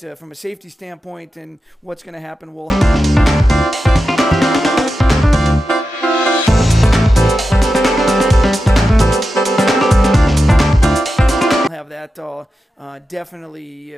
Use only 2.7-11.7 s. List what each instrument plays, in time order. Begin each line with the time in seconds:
Already playing: clean electric guitar G3
2.71 snare
2.81 picked electric bass D2, horn section C4 E4 F4 D5, clean electric guitar D4, kick, ride
2.94 snare
3.04 ride
3.17 horn section C4 E4 F4 D5, clean electric guitar D4, kick
3.27 picked electric bass D2, clean electric guitar D4, snare, clap, ride
3.40 kick
3.50 picked electric bass D2, horn section C4 E4 F4 D5, ride
3.73 open hi-hat
3.85 clean electric guitar C4, horn section C4 E4 F4 D5, kick
3.95 snare, ride, high conga
4.08 clean electric guitar F4, snare
4.18 horn section C4 E4 F4 E5, clean electric guitar D5, snare, clap, ride
4.31 clean electric guitar G4, snare, high conga
4.41 clean electric guitar C4, horn section C4 E4 F4 D5, snare, ride
4.54 clean electric guitar F4, snare, ride
4.65 horn section C4 E4 F4 D5, snare, ride
4.77 clean electric guitar C4, snare, ride
4.88 ride
5.00 horn section C4 E4 F4 D5, clean electric guitar C4, muted picked electric bass stroke, kick
5.10 picked electric bass D2, snare, clap, ride
5.23 clean electric guitar D4, kick
5.33 picked electric bass D2, horn section C4 E4 F4 D5, ride, high conga
5.46 ride
5.56 reverse cymbal
5.68 horn section C4 E4 F4 D5
6.02 horn section C4 E4 F4 E5
6.25 horn section C4 E4 F4 D5
6.47 picked electric bass A1, horn section G3 B3 C4 A4, clean electric guitar A3, kick, crash, ride, sub drop, shaker
6.60 snare
6.70 ride, shaker
6.83 horn section G3 B3 C4 A4, clean electric guitar A3, kick, shaker
6.93 picked electric bass A1, clean electric guitar A3, snare, clap, ride, shaker
7.06 kick
7.16 picked electric bass A1, horn section G3 B3 C4 A4, ride, shaker
7.29 shaker
7.39 open hi-hat, shaker
7.52 horn section G3 B3 C4 A4, clean electric guitar G3, kick
7.62 horn section G3 B3 C4 A4, snare, ride, shaker
7.75 horn section G3 B3 C4 A4, clean electric guitar C4, snare, shaker
7.85 clean electric guitar A4, snare, clap, ride, shaker
7.97 horn section G3 B3 C4 A4, clean electric guitar D4, snare
8.07 clean electric guitar G3, snare, ride, shaker
8.20 clean electric guitar C4, snare, shaker
8.30 horn section G3 B3 C4 A4, kick, ride, shaker
8.44 clean electric guitar G3, snare
8.53 ride, shaker
8.66 horn section G3 B3 C4 A4, clean electric guitar G3, muted picked electric bass stroke, kick, shaker
8.76 picked electric bass A1, snare, clap, ride, shaker
8.89 clean electric guitar A3, kick
8.99 picked electric bass A1, horn section G3 B3 C4 A4, ride, shaker
9.12 ride, shaker
9.22 ride, shaker
9.35 horn section G3 B3 C4 A4
9.45 horn section G3 B3 C4 A4, ride, shaker
9.58 horn section G3 B3 C4 A4, clean electric guitar G3, snare, shaker
9.68 clean electric guitar C4, snare, clap, ride, shaker
9.81 horn section G3 B3 C4 A4, clean electric guitar G4, snare
9.91 clean electric guitar G3, kick, ride, shaker
10.04 snare, shaker
10.13 picked electric bass D2, horn section C4 E4 F4 D5, clean electric guitar D4, kick, ride, shaker
10.27 snare
10.37 ride, shaker
10.49 horn section C4 E4 F4 D5, clean electric guitar D4, kick, shaker
10.59 picked electric bass D2, clean electric guitar D4, snare, clap, ride, shaker
10.73 kick
10.83 picked electric bass D2, horn section C4 E4 F4 D5, ride, shaker
10.96 shaker
11.06 open hi-hat, shaker
11.18 clean electric guitar C4, horn section C4 E4 F4 D5, kick
11.29 horn section C4 E4 F4 D5, snare, ride, shaker
11.41 horn section C4 E4 F4 D5, clean electric guitar F4, snare, shaker
11.51 clean electric guitar D5, snare, clap, ride, shaker
11.64 clean electric guitar G4, snare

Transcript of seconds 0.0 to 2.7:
uh, from a safety standpoint and what's going to happen, we'll